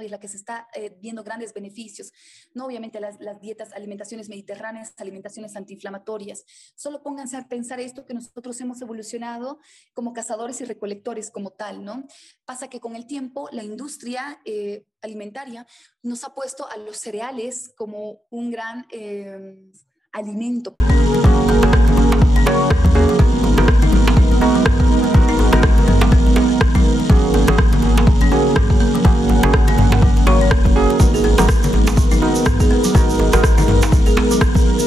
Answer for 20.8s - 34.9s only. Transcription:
Already playing: A#3 C#4 F#4 G#4 A#4
20.89 C#4, kick
21.14 muted conga
21.24 G#1 F#3 A#3 C#4 F#4 G#4, kick, high conga, low conga
21.48 A#3, muted conga, djembe tone
21.62 G#1 F3 A#3 C#4 F#4 G#4, cross-stick, djembe slap, djembe tone, high conga, low conga
21.73 A#3, kick, cross-stick
21.88 low conga
21.97 G#1, muted conga, djembe tone, high conga
22.12 djembe slap
22.22 C#3, kick
22.36 G#1 C#4, muted conga
22.46 A#3 C#4 F#4 C#5, djembe slap, djembe tone
22.70 D#2 F#3, kick, cross-stick, muted conga
22.85 kick, high conga
22.95 A#3 C#4 F#4 G#4
23.09 F3, muted conga
23.19 G#1 G#3 B3 D#4 F#4 A#4, kick, high conga, low conga
23.43 muted conga, djembe tone
23.58 G#1 B3 D#4 F#4 A#4, cross-stick, djembe slap, high conga, low conga
23.68 D#3, kick, cross-stick
23.82 D#4, low conga
23.92 G#1, muted conga, high conga, djembe tone
24.07 djembe slap
24.17 G#3, kick, high conga
24.31 G#1, muted conga, high conga
24.41 B3 D#4 F#4 A#4, djembe tone
24.55 F#3
24.66 G#1 B3, kick, cross-stick, mid tom, muted conga
24.80 kick
25.04 muted conga
25.14 G#1 D#3 B3 D#4 F#4 A#4, kick, high conga, low conga
25.29 D#4
25.39 muted conga, djembe tone
25.53 G#1 B3 D#4 F#4 A#4, cross-stick, djembe slap, djembe tone, high conga, low conga
25.63 G#3, kick, cross-stick
25.78 low conga
25.87 G#1 B3, mid tom, muted conga, high conga, djembe tone
26.01 F#3, djembe slap
26.12 B3, kick
26.26 G#1, muted conga
26.36 djembe slap, djembe tone
26.61 G#1 D#3, kick, cross-stick, muted conga
26.75 D#4, kick, high conga
27.00 muted conga
27.10 G#1 F#3 A#3 C#4 F#4 G#4 A#4, kick, high conga, low conga
27.34 A#3, muted conga, djembe tone
27.48 G#1 F3 A#3 C#4 F#4 G#4, cross-stick, djembe slap, high conga, low conga
27.58 A#3, kick, cross-stick
27.73 low conga
27.82 G#1, muted conga, djembe tone, high conga
27.98 djembe slap
28.07 C#3, kick, high conga
28.21 G#1 C#4, muted conga, high conga
28.32 A#3 C#4 F#4 G#4, djembe tone
28.56 G#1 F#3, kick, cross-stick, mid tom, muted conga
28.70 kick
28.80 A#3
28.95 F3, muted conga
29.05 G#1 A#3 C#4 F#4 G#4 F#5, kick, high conga, low conga
29.29 muted conga, djembe tone
29.43 G#1 A#3 C#4 F#4 G#4, cross-stick, djembe slap, high conga, djembe tone, low conga
29.53 C#3, kick, cross-stick
29.68 C#4, low conga
29.78 G#1, mid tom, muted conga, high conga, djembe tone
29.92 mid tom, djembe slap
30.02 F#3, kick
30.17 G#1, muted conga, high conga
30.26 A#3 C#4 F#4 C#5, djembe slap, djembe tone
30.41 C#4
30.51 F#1 A#3, kick, cross-stick, muted conga
30.65 kick, high conga
30.76 A#3 C#4 F#4 G#4
30.90 muted conga
31.00 G#1 G#3 B3 D#4 F#4 A#4, kick, high conga, low conga, shaker
31.14 G#4, shaker
31.24 B3, muted conga, djembe tone
31.38 G#1 F#3 B3 D#4 F#4 A#4, cross-stick, djembe slap, high conga, low conga, shaker
31.49 B3, kick, cross-stick, shaker
31.63 low conga, shaker
31.73 G#1, muted conga, high conga, djembe tone
31.87 djembe slap, shaker
31.97 D#3, kick, high conga, shaker
32.11 G#1 D#4, muted conga, high conga, shaker
32.22 B3 D#4 F#4 A#4, djembe tone
32.35 shaker
32.45 G#1 G#3, kick, cross-stick, mid tom, muted conga, shaker
32.60 G#4, kick, shaker
32.71 B3
32.84 F#3, muted conga, shaker
32.95 G#1 B3 D#4 F#4 A#4, kick, high conga, low conga, shaker
33.09 shaker
33.19 muted conga, djembe tone
33.33 G#1 B3 D#4 F#4 A#4, cross-stick, djembe slap, djembe tone, high conga, low conga, shaker
33.44 D#3, kick, cross-stick, shaker
33.58 D#4, low conga, shaker
33.68 G#1, mid tom, muted conga, high conga, djembe tone
33.82 djembe slap, shaker
33.92 G#3, kick, shaker
34.06 G#1 G#4, muted conga, shaker
34.17 B3, djembe slap, djembe tone
34.31 F#3, shaker
34.41 G#1 B3, kick, cross-stick, muted conga
34.55 kick, high conga, shaker
34.79 muted conga, shaker

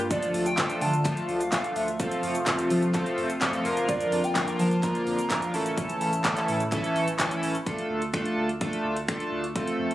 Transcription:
Already playing: G2 F4
0.10 D3 F3 A3 D4 F4 A4 D5, kick, closed hi-hat, shaker
0.23 closed hi-hat, shaker
0.34 D2, open hi-hat, shaker
0.46 G5, closed hi-hat, shaker
0.58 F3 A3 D4 F4 A4, kick, snare, clap, closed hi-hat, shaker
0.70 closed hi-hat, shaker
0.81 D3 A5, open hi-hat, shaker
0.93 closed hi-hat, shaker
1.05 F3 A3 D4 F4 A4 A5, kick, clap, closed hi-hat, shaker
1.17 closed hi-hat, shaker
1.29 D2, open hi-hat, shaker
1.41 F5, closed hi-hat, shaker
1.52 F3 A3 D4 F4 A4, kick, snare, clap, closed hi-hat, shaker
1.64 closed hi-hat, shaker
1.76 D2 E5, open hi-hat, shaker
1.88 closed hi-hat, shaker
2.00 C3 F3 A3 C4 F4 A4 F5, kick, closed hi-hat, shaker
2.12 closed hi-hat, shaker
2.23 F2, open hi-hat, shaker
2.35 closed hi-hat, shaker
2.47 F3 A3 C4 F4 A4, kick, snare, clap, closed hi-hat, shaker
2.59 closed hi-hat, shaker
2.70 F3, open hi-hat, shaker
2.82 closed hi-hat, shaker
2.94 F3 A3 C4 F4 A4, kick, clap, closed hi-hat, shaker
3.06 closed hi-hat, shaker
3.18 F2, open hi-hat, shaker
3.30 closed hi-hat, shaker
3.41 F3 A3 C4 F4 A4, kick, snare, clap, closed hi-hat, shaker
3.53 closed hi-hat, shaker
3.65 F2 D3 F3 A#3 D4 F4 A#4, open hi-hat, shaker
3.77 closed hi-hat, shaker
3.89 D5, kick, closed hi-hat, shaker
4.01 closed hi-hat, shaker
4.12 F2, open hi-hat, shaker
4.24 G5, closed hi-hat, shaker
4.36 F3 A#3 D4 F4 A#4, kick, snare, clap, closed hi-hat, shaker
4.48 closed hi-hat, shaker
4.59 F3 A5, open hi-hat, shaker
4.71 closed hi-hat, shaker
4.83 F3 A#3 D4 F4 A#4 A#5, kick, clap, closed hi-hat, shaker
4.95 closed hi-hat, shaker
5.07 F2, open hi-hat, shaker
5.19 closed hi-hat, shaker
5.30 F3 A#3 D4 F4 A#4, kick, snare, clap, closed hi-hat, shaker
5.42 closed hi-hat, shaker
5.54 A1 C#3 E3 A3 C#4 E4 A4 A5, open hi-hat, shaker
5.66 closed hi-hat, shaker
5.78 kick, closed hi-hat, shaker
5.89 closed hi-hat, shaker
6.01 A1, open hi-hat, shaker
6.13 closed hi-hat, shaker
6.24 E3 A3 C#4 E4 A4, kick, snare, clap, closed hi-hat, shaker
6.37 clap, closed hi-hat, shaker
6.48 A2, open hi-hat, shaker
6.60 closed hi-hat, shaker
6.72 E3 A3 C#4 E4 A4, kick, clap, closed hi-hat, shaker
6.84 closed hi-hat, shaker
6.96 A1, open hi-hat, shaker
7.08 closed hi-hat, shaker
7.19 E3 A3 C#4 E4 A4, kick, snare, clap, closed hi-hat, shaker
7.31 closed hi-hat, shaker
7.43 A1, open hi-hat, shaker
7.55 closed hi-hat, shaker
7.66 A3 D4 F4 A4, kick, closed hi-hat
7.78 closed hi-hat
7.90 D2
8.02 closed hi-hat
8.14 A3 D4 F4 A4, finger snap, kick, closed hi-hat
8.26 closed hi-hat
8.37 D2
8.49 closed hi-hat
8.61 A3 D4 F4 A4, kick, closed hi-hat
8.73 closed hi-hat
8.85 D2
8.97 closed hi-hat
9.08 A3 D4 F4 A4, finger snap, kick, closed hi-hat
9.20 closed hi-hat
9.32 D2
9.44 closed hi-hat
9.56 A3 C4 F4 A4, kick, closed hi-hat
9.67 closed hi-hat
9.79 F2
9.91 closed hi-hat

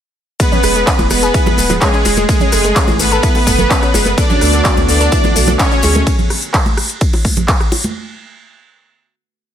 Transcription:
0.40 G#3 B3 B4, kick, closed hi-hat, ride, maracas
0.52 C#4, closed hi-hat, low conga, maracas
0.63 E1 G#3, cross-stick, open hi-hat, maracas
0.76 G#3, closed hi-hat, maracas
0.87 C#4, kick, clap, closed hi-hat, ride, maracas
0.99 E1 E3, closed hi-hat, high conga, maracas
1.10 E1 G#3 B3 B4, cross-stick, open hi-hat, maracas
1.23 G#4, closed hi-hat, maracas
1.34 E4, kick, closed hi-hat, ride, maracas
1.46 G#3, closed hi-hat, high bongo, low conga, maracas
1.57 D1 G#3, open hi-hat, high conga, maracas
1.70 G#3, closed hi-hat, high bongo, low conga, maracas
1.81 G#3 C#4 G#4, kick, clap, closed hi-hat, ride, maracas
1.93 C#4, closed hi-hat, maracas
2.05 E1 G#3, open hi-hat, high bongo, maracas
2.17 G#3, closed hi-hat, high conga, maracas
2.29 G#3 A3 G#4, kick, closed hi-hat, ride, maracas
2.40 C#4, closed hi-hat, low conga, maracas
2.52 F#1 A3, cross-stick, open hi-hat, maracas
2.64 A3, closed hi-hat, maracas
2.76 C#4, kick, clap, closed hi-hat, ride, maracas
2.88 G#1 E3, closed hi-hat, high conga, maracas
2.99 G#1 A3 B3 B4, open hi-hat, maracas
3.12 A4, closed hi-hat, maracas
3.23 E4, kick, closed hi-hat, ride, maracas
3.35 A3, open hi-hat, high bongo, maracas
3.47 F#1 A3, kick, open hi-hat, high conga, maracas
3.58 A3, closed hi-hat, low conga, maracas
3.70 C#4, kick, clap, closed hi-hat, ride, maracas
3.83 C#4, cross-stick, closed hi-hat, maracas
3.94 F#1 G#3, open hi-hat, high bongo, maracas
4.05 A3, closed hi-hat, high conga, maracas
4.18 D3 A3 B3 D4 F#4 D5, kick, closed hi-hat, ride, maracas
4.30 C#4, closed hi-hat, low conga, maracas
4.41 D2 A3, cross-stick, open hi-hat, maracas
4.53 A3, closed hi-hat, maracas
4.65 C#4, kick, clap, closed hi-hat, ride, maracas
4.77 D2 E3, closed hi-hat, high conga, maracas
4.89 D2 A3 D4 D5, open hi-hat, maracas
5.01 A4, closed hi-hat, maracas
5.12 E4, kick, closed hi-hat, ride, maracas
5.24 A3, closed hi-hat, high bongo, low conga, maracas
5.36 B1 A3, open hi-hat, high conga, maracas
5.47 A3, closed hi-hat, high bongo, low conga, maracas
5.59 C#4 C#5, kick, clap, closed hi-hat, ride, maracas
5.72 C#4, closed hi-hat, maracas
5.83 D2 G#3, open hi-hat, high bongo, maracas
5.95 A3, closed hi-hat, high conga, maracas
6.07 kick, closed hi-hat, ride
6.19 closed hi-hat, low conga
6.30 cross-stick, open hi-hat
6.42 closed hi-hat
6.54 kick, clap, closed hi-hat, ride
6.66 closed hi-hat, high conga
6.77 cross-stick, open hi-hat
6.90 closed hi-hat
7.01 kick, closed hi-hat, ride
7.13 open hi-hat, high bongo
7.25 kick, open hi-hat, high conga
7.37 closed hi-hat, low conga
7.48 kick, clap, closed hi-hat, ride
7.60 cross-stick, closed hi-hat
7.72 open hi-hat, high bongo
7.84 closed hi-hat, high conga

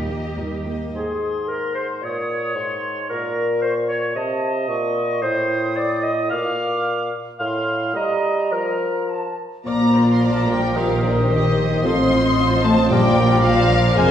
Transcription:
Already playing: D#2 G4 D#5
0.10 A#3 G4 D#5
0.37 D#2 G3 D#4 A#4
0.66 A#3 G4 D#5
0.94 G#2 G#4 C6
1.48 A#4
1.75 C5
2.02 A#2 C#5 D#6
2.55 G#2 C6
3.09 A#2 A#4 C#6
3.62 C5
3.88 C#5
4.15 C3 D#5 A5
4.68 A#2 C#6
5.22 A2 C5 D#6
5.76 D5
6.02 D#5
6.30 A#2 F5 D6
7.39 A2 F5 C6
7.94 G3 D#5 A#5
8.52 F3 A#4
9.10 A5
9.65 A#1 A#2 F3 A#3 F4 A#4 D5 A#5 D6
9.94 C5
10.13 C6
10.22 D5 A#5
10.31 A5
10.40 A#5
10.49 G3 A#4 G5
10.74 D#3 F3 G4 C5 F5 D#6
11.02 D3 D5
11.29 D#3 G4 D#5
11.83 A1 A2 F3 C4 F4 A4 D#5 C6
12.12 C5
12.64 A3 A5
12.88 A#1 A#2 G3 A#4 D5 G5 D6
13.18 A#4
13.43 F3 C5 F5
13.71 D5
13.95 F1 F2 G#3 F4 G#4 A#4 C5 G#5 F6

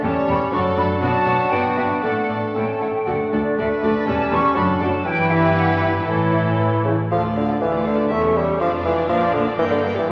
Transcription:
0.03 E1 E2 G3 A3 C#4 G4 A4 C#5 A5
0.28 E1 E2 A3 C#4 G4 A4 B5
0.52 F#1 F#2 F#3 A3 D4 F#4 A4 D5 C#6
0.76 F#1 F#2 A3 D4 F#4 D5 B5
1.01 B1 B2 F#3 B3 D4 F#4 D5 A5
1.26 B1 B2 B3 D4 F#4 D5
1.51 G1 G2 B3 D4 G4 D5 G5
1.77 G1 G2 B3 D4 G4 D5 E5
2.02 A1 A2 A3 D4 A4 D5 F#5
2.29 A1 A2 A3 D4 A4 D5
2.55 A1 A2 A3 C#4 E4 A4 C#5 G5
2.69 A5
2.81 A1 A2 A3 E4 A4 C#5 F#5
2.94 G5
3.06 D2 A3 D4 F#4 A4 D5 F#5
3.32 D2 A3 D4 F#4 A4 D5
3.57 D2 A3 F#4 A4 B4 D5 E5
3.82 D2 A3 D4 F#4 A4 D5
4.06 E1 E2 G3 A3 C#4 G4 A4 C#5 A5
4.31 E1 E2 G3 A3 C#4 G4 A4 C#5 C#6
4.55 F#1 F#2 F#3 A3 D4 F#4 A4 D5 B5
4.80 F#1 F#2 F#3 A3 D4 F#4 A4 D5 A5
5.03 G1 G2 E3 E4 G4 B4 G5
5.29 E3 E4 E5
5.57 F#5
5.80 E3 E4 E5
6.05 A1 A2 E3 E4 A4 C#5
6.32 E3 E4
6.59 E3
6.85 C#3 E3 E4
7.11 D2 F3 D4 A4 F5
7.23 F4 D5
7.35 D3 D4 A4 F5
7.48 F4 D5
7.60 D2 E3 A3 D4 A4 F5
7.72 F4 D5
7.85 D3 D4 A4 F5
7.97 F4 D5
8.10 E1 E2 A3 C#4 E4 A4 E5
8.23 G4 C#5
8.35 G3 E4 A4 E5
8.46 G4 C#5
8.58 F1 F2 F3 D4 A4 F5
8.71 F4 D5
8.84 E3 D4 A4 F5
8.96 F4 D5
9.08 A#1 A#2 F3 D4 A#4 F5
9.21 F4 D5
9.33 D3 D4 A#4 F5
9.46 F4 D5
9.58 G1 G2 E3 A#3 D4 A#4 G5
9.70 D3 G4 D5
9.83 D4 A#4 G5
9.95 E3 G4 D5

